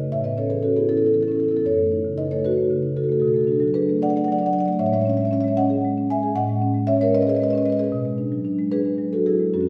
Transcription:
marimba
Already playing: B4 D#5
0.00 A3
0.12 A2 C#5 E5
0.24 B3 B4 D#5
0.37 C#4 A4 C#5
0.50 E3 G#4 B4
0.63 C#4 F#4 A4
0.76 B3 E4 G#4
0.89 C#4 E4 A4
0.97 E4 A4
1.02 B3 E4
1.06 A4
1.13 E3 E4 A4
1.21 E4 A4
1.28 C#4 E4
1.32 A4
1.36 E4 A4
1.40 E3 E4
1.48 E4 A4
1.52 B3
1.57 E4 A4
1.65 F#2 A4 C#5
1.78 A3
1.92 D#4
2.05 C#3
2.18 D#4 B4 D#5
2.31 A3 A4 C#5
2.45 D#4 F#4 B4
2.58 A3
2.70 C#3
2.83 D#4
2.97 C#3 F#4 A4
3.04 F#4 A4
3.09 A3 F#4 A4
3.20 B2 F#4 A4
3.27 F#4 A4
3.33 A3 F#4 A4
3.41 F#4 A4
3.47 D4 F#4
3.52 F#4 A4
3.60 F#3 F#4 A4
3.68 A4
3.74 D4 G#4 B4
3.89 A3
4.02 D4 D5 F#5
4.09 D5 F#5
4.16 A3 D5 F#5
4.24 F#3 D5 F#5
4.32 D5 F#5
4.38 D4 D5 F#5
4.46 D5 F#5
4.53 F#3 D5 F#5
4.59 D5 F#5
4.65 A3 D5 F#5
4.73 D5
4.79 A2 C#5 E5
4.86 C#5 E5
4.93 G#3 C#5 E5
5.00 C#5 E5
5.05 C#4 C#5
5.10 E5
5.14 G#3 C#5 E5
5.20 C#5
5.25 C#5 E5
5.31 C#4 C#5 E5
5.40 G#3 C#5 E5
5.48 C#5 E5
5.57 C#4 D#5 F#5
5.70 G#4
5.85 G#3
5.97 C#4
6.10 G#3 E5 G#5
6.23 G#4
6.36 A2 D#5 F#5
6.49 G#3
6.62 C#4
6.74 G#3
6.87 C#4 C#5 E5
7.01 G#3 A#4 C#5
7.15 C#4 B4 D#5
7.21 B4 D#5
7.27 G#4 B4 D#5
7.35 B4 D#5
7.40 G#3 B4 D#5
7.48 B4 D#5
7.53 C#4 B4
7.58 D#5
7.62 G#3 B4 D#5
7.70 B4 D#5
7.77 G#4 B4 D#5
7.84 B4
7.92 B2
8.05 G#3
8.18 D4
8.32 F#3
8.45 D4
8.58 G#3
8.71 D4 G#4 B4
8.85 G#3
8.98 F#3
9.13 D4 F#4 A4
9.26 F#3 E4 G#4
9.40 G#3
9.54 F#2 C#4 F#4
9.61 C#4 F#4

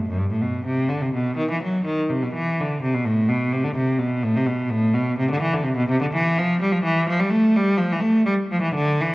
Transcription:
cello
0.09 F#2
0.19 G2
0.31 A2
0.42 B2
0.65 C3
0.89 D3
1.02 C3
1.14 B2
1.37 D#3
1.51 E3
1.63 F#3
1.86 D#3
2.10 C3
2.23 B2
2.34 E3
2.61 D3
2.82 C3
2.94 B2
3.05 A2
3.29 B2
3.53 C3
3.64 D3
3.76 C3
3.98 B2
4.23 A2
4.36 C3
4.46 B2
4.70 A2
4.94 B2
5.19 C3
5.31 D3
5.42 E3
5.54 D3
5.64 C3
5.77 B2
5.89 C3
6.01 D3
6.13 E3
6.39 F3
6.61 G3
6.72 F3
6.84 E3
7.09 F3
7.20 G3
7.30 A3
7.56 G3
7.77 F3
7.92 E3
8.01 A3
8.26 G3
8.52 F3
8.63 E3
8.75 D3
9.01 E3

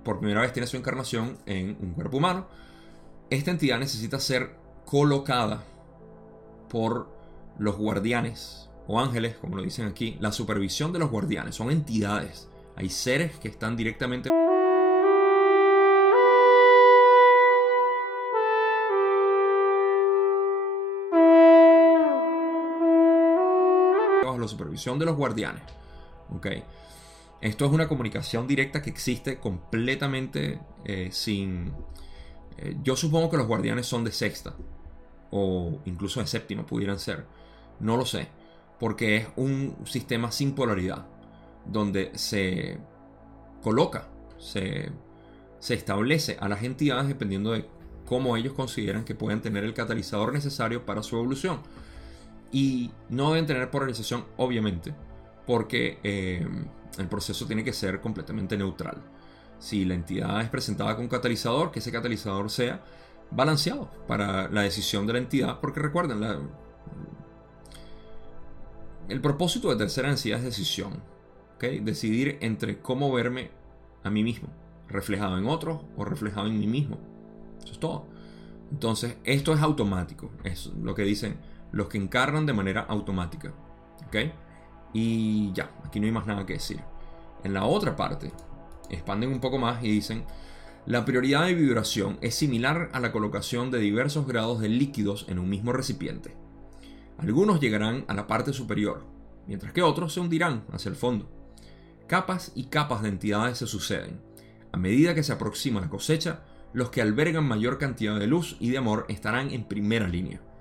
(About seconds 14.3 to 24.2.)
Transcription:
flugelhorn
Already playing: E4
14.47 F#4
15.03 G4
16.14 B4
18.35 A4
18.90 G4
21.12 E4
22.81 E4
23.36 F#4
23.93 G4
23.98 A4
24.07 G4

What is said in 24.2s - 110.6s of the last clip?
bajo la supervisión de los guardianes. Esto es una comunicación directa que existe completamente eh, sin, eh, yo supongo que los guardianes son de sexta. O incluso de séptima pudieran ser. No lo sé. Porque es un sistema sin polaridad. Donde se coloca, se, se establece a las entidades dependiendo de cómo ellos consideran que pueden tener el catalizador necesario para su evolución. Y no deben tener polarización, obviamente, porque eh, el proceso tiene que ser completamente neutral si la entidad es presentada con catalizador, que ese catalizador sea balanceado para la decisión de la entidad, porque recuerden, el propósito de tercera densidad es decisión, decidir entre cómo verme a mí mismo, reflejado en otro o reflejado en mí mismo. Eso es todo. Entonces, esto es automático, es lo que dicen los que encarnan de manera automática. Y ya, aquí no hay más nada que decir. En la otra parte, expanden un poco más y dicen, La prioridad de vibración es similar a la colocación de diversos grados de líquidos en un mismo recipiente. Algunos llegarán a la parte superior, mientras que otros se hundirán hacia el fondo. Capas y capas de entidades se suceden. A medida que se aproxima la cosecha, los que albergan mayor cantidad de luz y de amor estarán en primera línea,